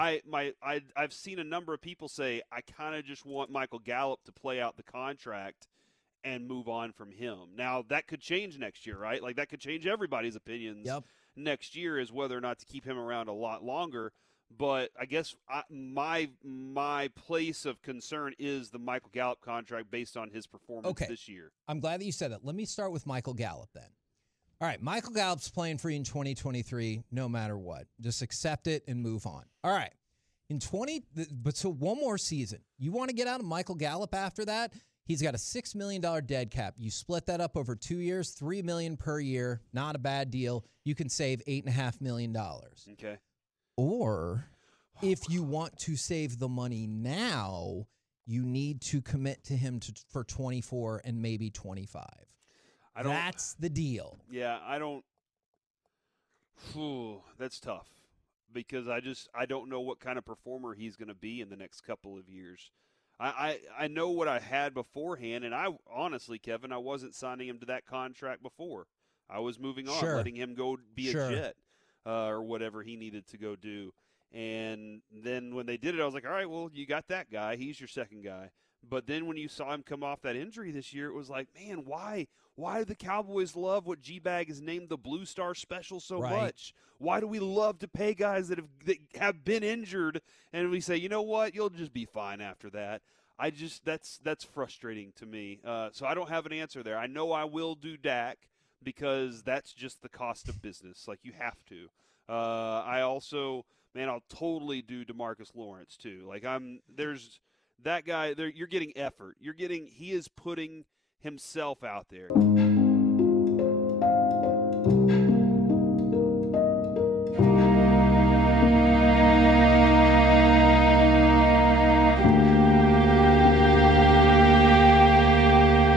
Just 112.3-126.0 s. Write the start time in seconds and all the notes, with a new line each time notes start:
112.35 G#2
112.76 C4
113.19 F4
113.59 C5
114.02 F5
114.43 C5
114.85 C2
115.28 A#3
115.69 D#4
116.12 A#4
116.54 D#5
116.96 A#4
117.37 C2 A#3 D#4
118.62 A#3
122.23 D2 A#3 G4
123.45 A#3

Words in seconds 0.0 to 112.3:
I my I I've seen a number of people say I kind of just want Michael Gallup to play out the contract and move on from him. Now that could change next year, right? Like that could change everybody's opinions Yep. next year is whether or not to keep him around a lot longer. But I guess I, my my place of concern is the Michael Gallup contract based on his performance Okay. this year. I'm glad that you said that. Let me start with Michael Gallup then. All right, Michael Gallup's playing for you in 2023, no matter what. Just accept it and move on. All right. In 20, but so one more season. You want to get out of Michael Gallup after that? He's got a $6 million dead cap. You split that up over two years, 3 million per year. Not a bad deal. You can save $8.5 million. Okay. Or if you want to save the money now, you need to commit to him to, for 24 and maybe 25. I don't. That's the deal. Yeah, I don't. Phew, that's tough because I just I don't know what kind of performer he's going to be in the next couple of years. I, I I know what I had beforehand, and I honestly, Kevin, I wasn't signing him to that contract before. I was moving on, Sure. letting him go be Sure. a jet uh, or whatever he needed to go do. And then when they did it, I was like, all right, well, you got that guy. He's your second guy. But then when you saw him come off that injury this year, it was like, man, why? Why do the Cowboys love what G Bag has named the Blue Star Special so Right. much? Why do we love to pay guys that have that have been injured and we say, you know what, you'll just be fine after that? I just that's that's frustrating to me. Uh, so I don't have an answer there. I know I will do Dak because that's just the cost of business. Like you have to. Uh, I also, man, I'll totally do Demarcus Lawrence too. Like I'm there's that guy there. You're getting effort. You're getting. He is putting himself out there.